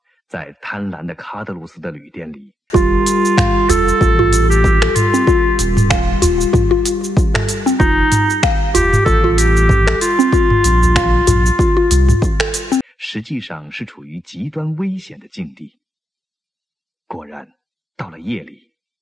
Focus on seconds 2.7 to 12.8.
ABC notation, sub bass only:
X:1
M:4/4
L:1/8
Q:"Swing 16ths" 1/4=95
K:Fmix
V:1 name="Sub bass" clef=bass
F,,, z2 F,,, A,,,3 z | z E,,,2 E,,, z4 | F,,, z2 F,,, A,,,3 z | z B,,,2 B,,, z C,, z2 |]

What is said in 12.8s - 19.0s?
实际上是处于极端危险的境地。果然，到了夜里，